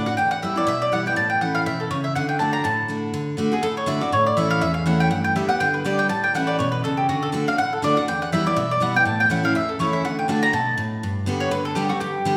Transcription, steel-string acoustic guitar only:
Already playing: A2
0.07 D4 F#4
0.18 E2
0.42 E3 G3 B3 E4
0.56 B3 E4
0.67 B2
0.92 E3 G3 B3 E4
1.06 B3 E4
1.16 A2
1.41 E3 A3 C#4 E4
1.66 B2
1.91 C#3
2.16 D3
2.40 D3 A3 D4 F#4
2.65 A2
2.88 D3 A3 D4 F#4
3.14 D3
3.37 D3 A3 D4 F#4
3.51 D4 F#4
3.63 A2
3.86 D3 A3 D4 F#4
4.01 D4 F#4
4.12 A2
4.37 E3 A3 C#4 E4
4.61 E2
4.86 E3 A3 C#4 E4
5.11 G2
5.36 D3 G3 B3 G4
5.49 B3 G4
5.60 D3
5.84 D3 G3 B3 G4
6.09 A2
6.34 E3 A3 C#4 E4
6.60 B2
6.85 C#3
7.09 D3
7.32 D3 A3 D4 F#4
7.47 D4 F#4
7.58 A2
7.82 D3 A3 D4 F#4
7.96 D4 F#4
8.08 E2
8.32 E3 G3 B3 E4
8.46 B3 E4
8.56 B2
8.80 E3 G3 B3 E4
8.94 B3 E4
9.05 A2
9.30 E3 A3 C#4 E4
9.43 C#4 E4
9.55 E2
9.79 E3 A3 C#4 E4
10.05 D3
10.28 D3 A3 D4 F#4
10.53 B2
10.78 A2
11.03 G2
11.26 D3 G3 B3 G4
11.51 D3
11.76 D3 G3 B3 G4
11.90 B3 G4
12.01 G2
12.25 D3 G3 B3 G4

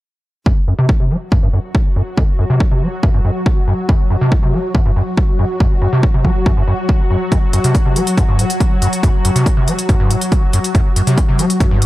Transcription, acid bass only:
0.46 F#2
0.68 F#2
0.79 C3
0.89 A2
1.00 C3
1.10 F#3
1.32 G2
1.43 G2
1.53 F#2
1.96 F#2
2.18 F#2
2.39 F#2
2.50 C3
2.60 A2
2.71 C3
2.82 F#3
3.03 G2
3.14 G2
3.25 F#2
3.68 F#2
3.89 F#2
4.10 F#2
4.21 C3
4.32 A2
4.43 C3
4.53 F#3
4.75 G2
4.86 G2
4.96 F#2
5.39 F#2
5.60 F#2
5.82 F#2
5.93 C3
6.03 A2
6.14 C3
6.25 F#3
6.46 G2
6.57 G2
6.68 F#2
7.11 F#2
7.32 F#2
7.53 F#2
7.64 C3
7.75 A2
7.86 C3
7.96 F#3
8.18 G2
8.29 G2
8.39 A2
8.82 F#2
9.03 F#2
9.25 F#2
9.36 C3
9.46 A2
9.57 C3
9.68 F#3
9.89 G2
10.00 G2
10.10 A2
10.53 F#2
10.75 F#2
10.96 F#2
11.07 C3
11.18 A2
11.29 C3
11.39 F#3
11.60 G2
11.71 G2
11.82 A2

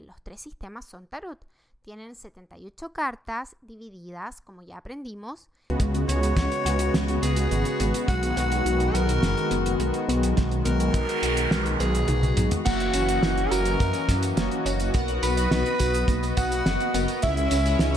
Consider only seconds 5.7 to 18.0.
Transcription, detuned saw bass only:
5.80 C#2
6.08 C#2
6.37 C#2
6.65 C#2
6.94 C#2
7.23 C#2
7.51 G#1
7.80 G#1
8.08 B1
8.37 B1
8.66 B1
8.94 B1
9.23 F#1
9.51 F#1
9.80 B1
10.09 B1
10.38 B1
10.66 B1
10.94 B1
11.23 B1
11.51 B1
11.80 B1
12.08 B1
12.37 B1
12.67 F#1
12.94 F#1
13.23 F#1
13.52 F#1
13.80 F#2
14.09 F#2
14.37 F#1
14.66 F#1
14.95 B1
15.23 B1
15.51 B1
15.80 B1
16.08 B1
16.38 B1
16.66 F#1
16.94 F#1
17.24 C#2
17.51 C#2
17.80 C#2

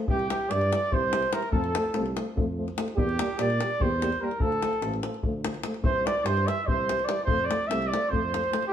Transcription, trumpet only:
0.10 G4
0.32 G4
0.52 D5
0.93 C5
1.34 A#4
1.51 A4
2.98 G4
3.42 D5
3.81 C5
4.24 A#4
4.43 A4
5.84 C5
6.06 D5
6.24 C5
6.46 E5
6.66 C5
7.06 D5
7.25 C5
7.44 D5
7.67 E5
7.87 D5
8.09 C5
8.69 G4

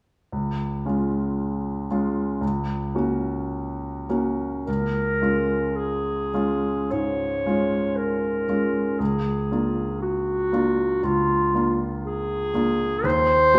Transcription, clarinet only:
4.67 A#4
5.76 G#4
6.91 C#5
7.96 A#4
8.99 G#4
10.02 F#4
11.04 F4
12.06 G#4
13.05 C5

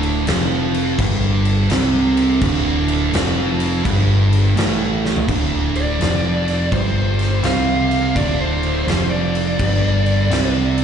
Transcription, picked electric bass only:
Already playing: D1
0.28 F1
0.99 G1
1.71 C2
2.42 D1
3.13 F1
3.85 G1
4.58 A1
5.29 D1
6.01 F1
6.72 G1
7.43 C2
8.16 D1
8.87 F1
9.60 G1
10.30 C2

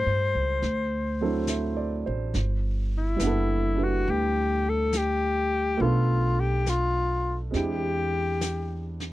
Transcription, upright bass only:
0.06 G2
0.35 C#2
0.62 D2
2.07 A1
2.35 G1
3.21 F#1
4.08 D2
5.80 B1
7.54 E2

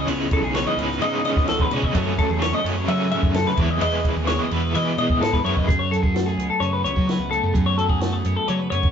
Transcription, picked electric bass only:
0.07 C#2
0.42 B1
0.77 C#2
1.00 C#3
1.36 C#2
1.71 B2
1.95 F#2
2.30 E2
2.65 F#2
2.88 F#3
3.23 F#2
3.57 E2
3.81 E2
4.16 D#2
4.51 E2
4.75 E3
4.98 B2
5.21 G#2
5.44 F#2
5.68 F#2
6.38 C#2
6.60 F#2
6.84 C#2
6.96 F#3
7.19 C#2
7.43 F#2
7.54 F#2
8.25 F#2
8.49 F#3
8.72 F#2

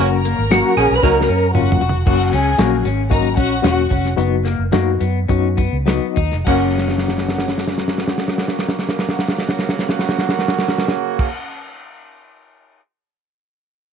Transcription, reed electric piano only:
Already playing: F#3
0.00 A#3 C#4 F#4
0.50 F#3 A#3 C#4 F#4
1.02 F#3 A#3 C#4 F#4
1.54 F#3 A#3 C#4 F4
2.06 F#3 A#3 C#4 F#4
2.58 F#3 A#3 C#4 F#4
3.10 F#3 A#3 C#4 F#4
3.62 F#3 A#3 C#4 F#4
4.16 F#3 B3 D#4 F#4
4.72 F#3 B3 D#4 F#4
5.29 F#3 B3 D#4 F#4
5.86 F#3 B3 D#4 F#4 D#5
6.45 F#3 A#3 C#4
6.49 F#4

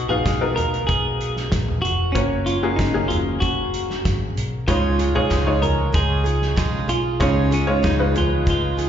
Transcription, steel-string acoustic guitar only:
4.67 C#3 G#3 D#4 F4 G#4
4.99 D#4 F4 G#4
5.30 C#3 G#3 D#4 F4 G#4
5.62 D#4 F4 G#4
5.92 G#3 D#4 F4 G#4
6.24 D#4 F4 G#4
6.56 C#3 G#3 D#4 F4 G#4
6.88 D#4 F4 G#4
7.20 C#3 G#3 D#4 F4 G#4
7.51 D#4 F4 G#4
7.83 C#3 G#3 D#4 F4 G#4
8.15 D#4 F4 G#4
8.46 G#3 D#4 F4 G#4
8.77 D#4 F4 G#4

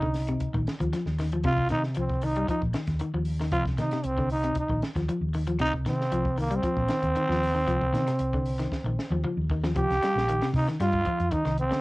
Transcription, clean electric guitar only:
0.02 D3
0.29 C3
0.54 D#3
0.81 F3
0.93 F3
1.20 D#3
1.33 F3
1.45 C3
1.70 D#3
1.97 F3
2.23 D#3
2.37 G3
2.48 F3
2.74 D#3
3.01 D#3
3.14 F3
3.41 D#3
3.53 F3
3.78 D#3
3.93 C3
4.18 D3
4.44 C3
4.70 D#3
4.96 F3
5.09 F3
5.35 D#3
5.47 F3
5.60 C3
5.86 D#3
6.12 F3
6.38 D#3
6.51 G3
6.64 F3
6.90 D#3
7.16 D#3
7.29 F3
7.55 D#3
7.67 F3
7.94 D#3
8.08 muted clean electric guitar stroke
8.34 D3
8.59 D#3
8.86 D#3
9.12 F3
9.24 F3
9.51 D#3
9.64 F3
9.76 F3
10.03 G3
10.29 D#3
10.43 C3
10.69 D#3
10.81 G3
11.07 F3
11.32 D#3
11.45 D#3
11.71 D3

